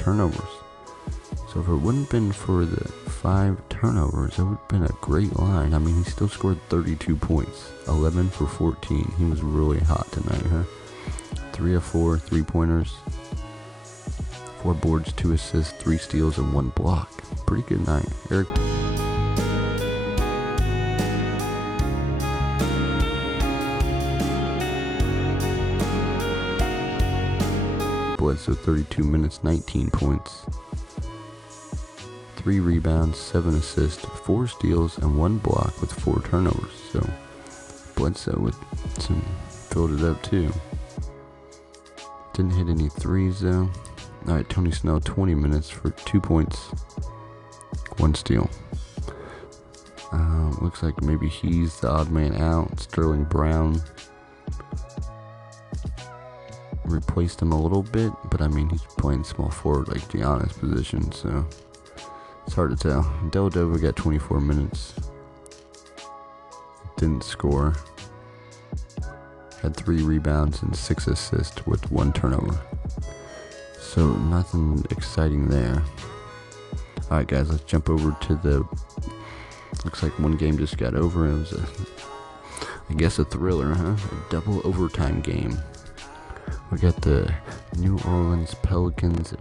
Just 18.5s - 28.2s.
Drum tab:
CC |x---------------|----------------|----------------|
HH |--x-x-x-x-x-x-x-|x-x-x-x-xxxxx-x-|x-x-x-x-x-x-x-x-|
SD |----o-------o---|----o-------o---|----o-------o---|
BD |o-------o-o-----|o-----o-o-o-----|o-------o-o-----|